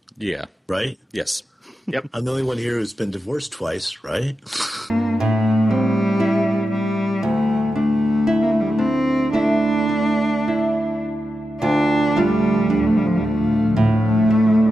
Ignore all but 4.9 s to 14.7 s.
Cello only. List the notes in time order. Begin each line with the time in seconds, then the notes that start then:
Already playing: A#3
5.19 A3
5.69 G3
6.70 G3
7.23 A3
7.75 A3
8.42 A#3
8.51 A3
8.60 G3
8.69 A3
8.79 C4
9.34 D4
11.61 D4
12.16 G3
12.86 A3
12.97 G3
13.07 F3
13.16 G3
13.24 A3
13.78 A3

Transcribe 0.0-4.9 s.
Yeah. right? Yes. Yep. I'm the only one here who's been divorced twice, right?